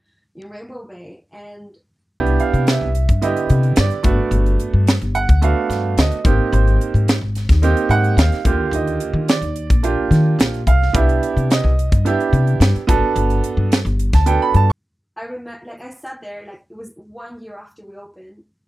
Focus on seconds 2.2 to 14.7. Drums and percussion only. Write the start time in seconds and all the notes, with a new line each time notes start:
2.27 closed hi-hat
2.40 closed hi-hat
2.54 closed hi-hat
2.67 snare, closed hi-hat
2.95 closed hi-hat
3.09 kick, closed hi-hat
3.22 closed hi-hat
3.37 closed hi-hat
3.50 closed hi-hat
3.63 closed hi-hat
3.76 snare, closed hi-hat
3.91 closed hi-hat
4.04 kick, closed hi-hat
4.32 closed hi-hat
4.46 closed hi-hat
4.60 closed hi-hat
4.87 snare, closed hi-hat
5.02 closed hi-hat
5.15 closed hi-hat
5.29 kick, closed hi-hat
5.42 closed hi-hat
5.70 snare, closed hi-hat
5.98 snare, closed hi-hat
6.12 closed hi-hat
6.25 kick, closed hi-hat
6.53 closed hi-hat
6.67 closed hi-hat
6.81 closed hi-hat
6.95 closed hi-hat
7.08 snare, closed hi-hat
7.35 snare, closed hi-hat
7.49 kick, snare, closed hi-hat
7.63 closed hi-hat
7.77 closed hi-hat
7.90 closed hi-hat
8.04 closed hi-hat
8.18 snare, closed hi-hat
8.32 snare, closed hi-hat
8.45 kick, closed hi-hat
8.73 closed hi-hat
8.87 closed hi-hat
9.00 closed hi-hat
9.28 snare, closed hi-hat
9.42 closed hi-hat
9.56 closed hi-hat
9.70 kick, closed hi-hat
9.84 closed hi-hat
10.12 snare, closed hi-hat
10.40 snare, closed hi-hat
10.54 closed hi-hat
10.67 kick, closed hi-hat
10.83 snare
10.95 kick, closed hi-hat
11.09 closed hi-hat
11.23 closed hi-hat
11.37 closed hi-hat
11.50 snare, closed hi-hat
11.79 closed hi-hat
11.92 kick, closed hi-hat
12.06 closed hi-hat
12.20 closed hi-hat
12.33 closed hi-hat
12.47 closed hi-hat
12.61 snare, closed hi-hat
12.76 closed hi-hat
12.89 kick, closed hi-hat
13.16 closed hi-hat
13.30 closed hi-hat
13.44 closed hi-hat
13.72 snare, closed hi-hat
13.86 closed hi-hat
13.99 closed hi-hat
14.13 kick, snare, closed hi-hat
14.26 closed hi-hat
14.54 closed hi-hat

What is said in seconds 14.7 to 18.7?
I remember, like, I sat there, like, it was one year after we opened,